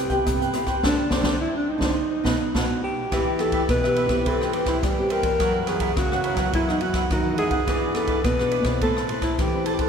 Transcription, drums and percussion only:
0.10 kick, closed hi-hat
0.26 kick, cross-stick, closed hi-hat
0.42 closed hi-hat
0.53 cross-stick, closed hi-hat
0.66 kick, cross-stick, closed hi-hat
0.83 kick, snare
1.11 kick, snare
1.24 kick, snare
1.81 kick, snare
2.25 kick, snare
2.55 kick, snare
3.12 kick, cross-stick, ride
3.39 cross-stick, ride
3.52 kick, ride
3.69 kick, cross-stick, ride
3.84 cross-stick
3.96 ride
4.09 kick, cross-stick, ride
4.26 kick, ride
4.41 cross-stick
4.53 ride
4.66 kick, cross-stick, ride
4.83 kick, cross-stick, ride
5.10 ride
5.23 kick, ride
5.40 kick, cross-stick, ride
5.67 cross-stick, ride
5.80 kick, ride
5.97 kick, cross-stick, ride
6.12 cross-stick
6.24 ride
6.37 kick, cross-stick, ride
6.53 kick, ride
6.69 cross-stick
6.81 ride
6.94 kick, cross-stick, ride
7.10 kick, cross-stick, ride
7.38 ride
7.51 kick, ride
7.67 kick, cross-stick, ride
7.95 cross-stick, ride
8.07 kick, ride
8.24 kick, cross-stick, ride
8.39 cross-stick
8.51 ride
8.64 kick, cross-stick, ride
8.81 kick, ride
8.96 cross-stick
9.09 ride
9.22 kick, cross-stick, ride
9.39 kick, cross-stick, ride
9.66 ride
9.79 kick, ride

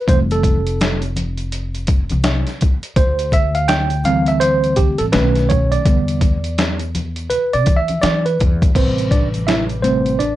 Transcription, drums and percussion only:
0.08 kick, closed hi-hat, shaker
0.31 closed hi-hat, shaker
0.43 kick, closed hi-hat, shaker
0.67 closed hi-hat, shaker
0.80 snare, closed hi-hat, shaker
1.02 closed hi-hat, shaker
1.16 closed hi-hat, high conga, low conga, shaker
1.37 closed hi-hat, shaker
1.52 closed hi-hat, shaker
1.75 closed hi-hat, shaker
1.87 kick, closed hi-hat, shaker
2.09 closed hi-hat, high conga, shaker
2.23 snare, closed hi-hat, shaker
2.47 snare, closed hi-hat, shaker
2.61 kick, closed hi-hat, low conga, shaker
2.83 closed hi-hat, shaker
2.96 kick, closed hi-hat, shaker
3.19 closed hi-hat, shaker
3.32 kick, closed hi-hat, shaker
3.55 closed hi-hat, shaker
3.68 snare, closed hi-hat, shaker
3.90 closed hi-hat, shaker
4.04 closed hi-hat, high conga, low conga, shaker
4.26 closed hi-hat, shaker
4.41 closed hi-hat, shaker
4.64 closed hi-hat, shaker
4.76 kick, closed hi-hat, shaker
4.98 closed hi-hat, high conga, shaker
5.13 snare, closed hi-hat, shaker
5.35 snare, closed hi-hat, shaker
5.50 kick, closed hi-hat, low conga, shaker
5.72 closed hi-hat, shaker
5.85 kick, closed hi-hat, shaker
6.08 closed hi-hat, shaker
6.21 kick, closed hi-hat, shaker
6.44 closed hi-hat, shaker
6.58 snare, closed hi-hat, shaker
6.79 closed hi-hat, shaker
6.95 closed hi-hat, high conga, low conga, shaker
7.16 closed hi-hat, shaker
7.30 closed hi-hat, low conga, shaker
7.53 closed hi-hat, shaker
7.66 kick, closed hi-hat, shaker
7.88 closed hi-hat, high conga, shaker
8.02 snare, closed hi-hat, shaker
8.26 closed hi-hat, shaker
8.40 kick, closed hi-hat, low conga, shaker
8.62 kick, closed hi-hat, shaker
8.75 kick, closed hi-hat, crash, shaker
8.98 closed hi-hat, shaker
9.11 kick, closed hi-hat, shaker
9.34 closed hi-hat, high conga, shaker
9.48 snare, closed hi-hat, shaker
9.69 closed hi-hat, shaker
9.84 closed hi-hat, low conga, shaker
10.06 closed hi-hat, shaker
10.20 closed hi-hat, low conga, shaker

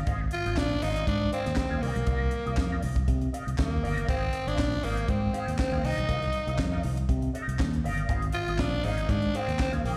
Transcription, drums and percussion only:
0.07 kick, closed hi-hat
0.31 closed hi-hat
0.46 closed hi-hat
0.57 kick, snare, clap
0.82 open hi-hat
0.96 closed hi-hat
1.07 kick, closed hi-hat
1.33 closed hi-hat
1.46 snare, closed hi-hat
1.56 kick, snare, clap
1.83 open hi-hat
1.96 closed hi-hat
2.07 kick, closed hi-hat
2.31 closed hi-hat
2.47 closed hi-hat
2.57 kick, snare, clap
2.82 open hi-hat
2.96 kick, closed hi-hat
3.08 kick, closed hi-hat
3.21 closed hi-hat
3.34 closed hi-hat
3.48 closed hi-hat
3.58 kick, snare, clap
3.85 open hi-hat
3.98 closed hi-hat
4.09 kick, closed hi-hat
4.33 closed hi-hat
4.48 closed hi-hat
4.58 kick, snare, clap
4.83 open hi-hat
4.97 closed hi-hat
5.08 kick, closed hi-hat
5.34 closed hi-hat
5.48 closed hi-hat
5.58 kick, snare, clap
5.85 open hi-hat
5.98 closed hi-hat
6.09 kick, closed hi-hat
6.22 closed hi-hat
6.33 closed hi-hat
6.48 closed hi-hat
6.58 kick, snare, clap
6.83 open hi-hat
6.97 closed hi-hat
7.09 kick, closed hi-hat
7.22 closed hi-hat
7.35 closed hi-hat
7.49 closed hi-hat
7.59 kick, snare, clap
7.73 closed hi-hat
7.86 open hi-hat
7.98 closed hi-hat
8.09 kick, closed hi-hat
8.22 closed hi-hat
8.32 closed hi-hat
8.48 closed hi-hat
8.58 kick, snare, clap
8.84 open hi-hat
8.98 closed hi-hat
9.09 kick, closed hi-hat
9.22 closed hi-hat
9.35 closed hi-hat
9.49 closed hi-hat
9.59 kick, snare, clap
9.73 closed hi-hat
9.85 open hi-hat

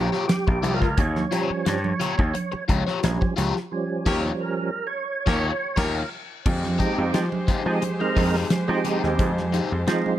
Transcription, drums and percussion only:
0.13 snare
0.29 snare, closed hi-hat, muted conga, high conga
0.48 kick, muted conga
0.63 closed hi-hat, high conga
0.82 kick, snare
0.97 kick, closed hi-hat, low conga
1.16 snare, high conga
1.32 closed hi-hat
1.66 snare, closed hi-hat, muted conga
1.84 muted conga, high conga
2.00 snare, closed hi-hat, low conga
2.19 kick
2.35 closed hi-hat, high conga
2.52 muted conga
2.69 kick, closed hi-hat, high conga
2.88 snare
3.03 snare, closed hi-hat, muted conga, high conga
3.22 kick, muted conga
3.37 closed hi-hat, high conga
3.56 snare
4.06 kick, snare, crash
5.27 kick, snare
5.77 kick, snare, crash
6.46 kick, crash, muted conga, low conga
6.64 snare, high conga
6.80 kick, closed hi-hat
7.14 snare, closed hi-hat, muted conga
7.32 muted conga, high conga
7.48 kick, snare, closed hi-hat, low conga
7.82 closed hi-hat, muted conga, high conga
8.01 muted conga
8.17 kick, open hi-hat, high conga
8.35 snare
8.50 snare, closed hi-hat, high conga
8.85 closed hi-hat, high conga, low conga
9.03 snare
9.19 kick, closed hi-hat, muted conga, low conga
9.38 snare, high conga
9.54 closed hi-hat
9.88 snare, closed hi-hat, muted conga
10.06 high conga

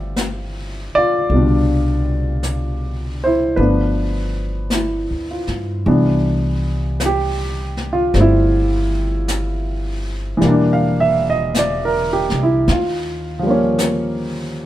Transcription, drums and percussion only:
0.16 brush sweep, snare, hi-hat pedal
1.29 brush sweep
2.43 brush sweep, snare, hi-hat pedal
3.57 brush sweep
4.70 brush sweep, snare, hi-hat pedal
5.47 snare
5.85 brush sweep
7.00 brush sweep, snare, hi-hat pedal
7.77 snare
8.14 brush sweep, snare
9.28 brush sweep, snare, hi-hat pedal
10.41 brush sweep, snare
11.54 brush sweep, snare, hi-hat pedal
12.30 snare
12.68 brush sweep, snare
13.79 brush sweep, snare, hi-hat pedal

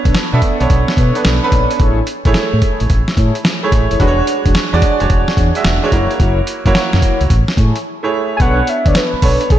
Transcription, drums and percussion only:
0.05 kick, closed hi-hat
0.15 snare, closed hi-hat
0.42 kick, closed hi-hat
0.60 closed hi-hat
0.70 kick, closed hi-hat
0.88 snare
0.97 kick, closed hi-hat
1.15 closed hi-hat
1.25 snare, closed hi-hat
1.52 kick, closed hi-hat
1.71 closed hi-hat
1.80 kick, closed hi-hat
2.07 closed hi-hat
2.25 kick, closed hi-hat
2.34 snare, closed hi-hat
2.62 kick, closed hi-hat
2.80 closed hi-hat
2.90 kick, closed hi-hat
3.08 snare
3.17 kick, closed hi-hat
3.35 closed hi-hat
3.45 snare, closed hi-hat
3.72 kick, closed hi-hat
3.91 closed hi-hat
4.00 kick, closed hi-hat
4.27 closed hi-hat
4.46 kick, closed hi-hat
4.55 snare, closed hi-hat
4.82 kick, closed hi-hat
5.00 closed hi-hat
5.10 kick, closed hi-hat
5.28 snare
5.37 kick, closed hi-hat
5.55 closed hi-hat
5.65 snare, closed hi-hat
5.92 kick, closed hi-hat
6.11 closed hi-hat
6.20 kick, closed hi-hat
6.47 closed hi-hat
6.66 kick, closed hi-hat
6.75 snare, closed hi-hat
6.93 snare
7.02 kick, closed hi-hat
7.21 closed hi-hat
7.30 kick, closed hi-hat
7.48 snare
7.57 kick, closed hi-hat
7.76 closed hi-hat
8.40 kick, closed hi-hat
8.67 closed hi-hat
8.86 kick, closed hi-hat
8.95 snare, closed hi-hat
9.22 kick, open hi-hat
9.41 closed hi-hat
9.50 kick, closed hi-hat

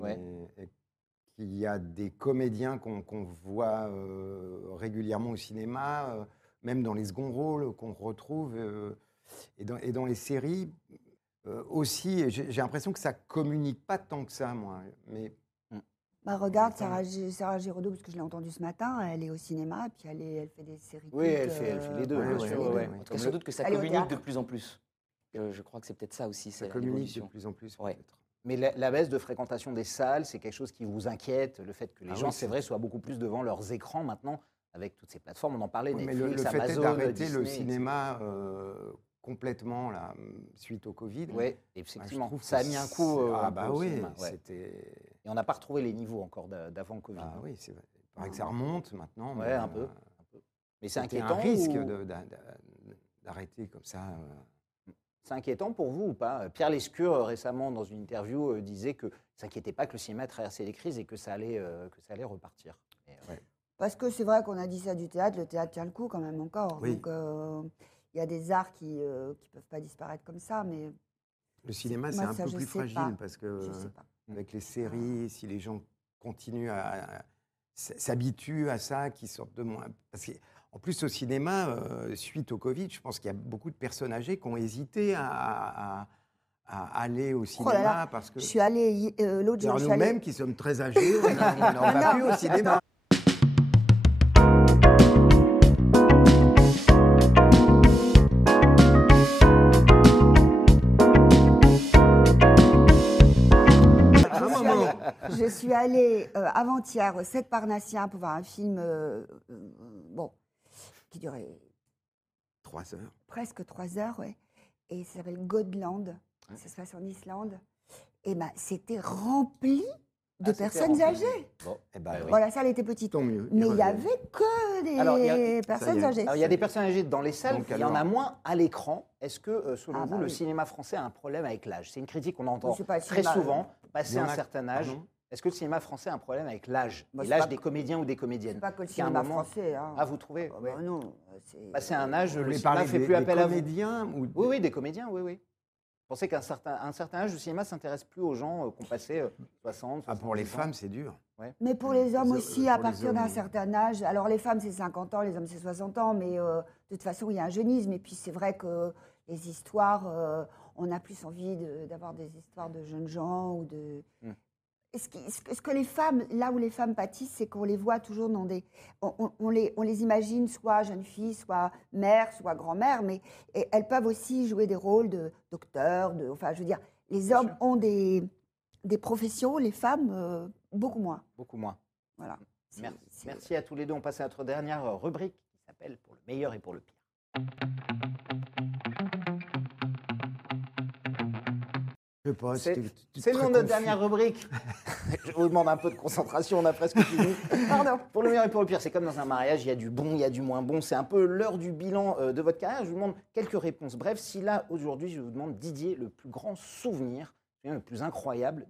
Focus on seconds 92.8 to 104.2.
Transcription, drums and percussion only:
93.11 snare
93.27 snare
93.42 high tom
93.58 high tom
93.74 mid tom
93.89 mid tom
94.05 floor tom
94.21 floor tom
94.36 kick, closed hi-hat, muted conga
94.68 closed hi-hat
94.84 kick
94.99 snare, closed hi-hat, muted conga, high conga
95.31 kick, closed hi-hat
95.62 kick, closed hi-hat, muted conga
95.94 closed hi-hat, muted conga, high conga
96.25 snare, closed hi-hat, high conga
96.57 kick, open hi-hat
96.76 snare
96.89 kick, closed hi-hat, muted conga
97.21 closed hi-hat
97.52 snare, closed hi-hat, muted conga, high conga, low conga
97.84 kick, open hi-hat, high conga, low conga
98.15 kick, closed hi-hat
98.47 snare, closed hi-hat, muted conga
98.78 snare, closed hi-hat, high conga
99.10 kick, open hi-hat
99.41 kick, closed hi-hat
99.73 closed hi-hat
99.89 kick
100.04 snare, closed hi-hat, muted conga, high conga
100.36 kick, closed hi-hat
100.68 kick, closed hi-hat, muted conga
101.00 closed hi-hat, muted conga, high conga
101.31 snare, closed hi-hat, high conga
101.63 kick, open hi-hat
101.94 kick, closed hi-hat, muted conga
102.26 closed hi-hat
102.57 snare, closed hi-hat, muted conga, high conga, low conga
102.88 kick, open hi-hat, high conga, low conga
103.20 kick, high tom, muted conga
103.51 kick, muted conga
103.69 snare
103.82 mid tom, high conga
104.16 snare

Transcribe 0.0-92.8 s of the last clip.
Ouais. des- et qu'il y a des comédiens qu'on voit euh, régulièrement au cinéma, euh, même dans les seconds rôles qu'on retrouve. euh, et, dans, et dans les séries euh, aussi. J'ai l'impression que ça communique pas tant que ça, moi. Mais Bah, regarde. Sarah, Sarah Giraudot, parce que je l'ai entendue ce matin, elle est au cinéma, puis elle, est- elle fait des séries. Oui, elle fait, elle fait les deux, ouais, bien sûr. ouais, ouais, ouais. ouais. En tout Comme cas, sans le- doute que ça communique de plus en plus. Euh, je crois que c'est peut-être ça aussi, ça communique de plus en plus. Ouais. peut-être. Mais la, la baisse de fréquentation des salles, c'est quelque chose qui vous inquiète, le fait que les Ah gens, oui, c'est vrai, soient beaucoup plus devant leurs écrans maintenant, avec toutes ces plateformes. On en parlait, Oui, mais Netflix, le, le fait est Amazon, d'arrêter Disney, le cinéma euh, complètement là, suite au Covid. Oui, bah, effectivement. ça a mis un coup. euh, Ah bah oui, cinéma, ouais. c'était. Et on n'a pas retrouvé les niveaux encore d'a- d'avant le Covid. Ah oui, c'est vrai. Il paraît que ça remonte maintenant. Ouais, mais, un peu. euh, Mais c'est inquiétant. un risque ou- de- d'a- d'arrêter comme ça. euh. C'est inquiétant pour vous ou pas? Pierre Lescure, euh, récemment, dans une interview, euh, disait que s'inquiétait pas que le cinéma traversait les crises et que ça allait, euh, que ça allait repartir. Et, Parce que c'est vrai qu'on a dit ça du théâtre, le théâtre tient le coup quand même encore. Oui. Donc euh, il y a des arts qui ne peuvent pas disparaître comme ça, mais Le cinéma, c'est un ça, peu plus fragile pas. parce que je ne sais pas. avec les séries, si les gens continuent à, à s'habituent à ça, qui sortent de moins. Parce que, en plus, au cinéma, euh, suite au Covid, je pense qu'il y a beaucoup de personnes âgées qui ont hésité à, à- à aller au cinéma Oh là là, parce que. Je suis allée euh, l'autre jour. Allée- nous-mêmes qui sommes très âgés, on n'en va plus au cinéma.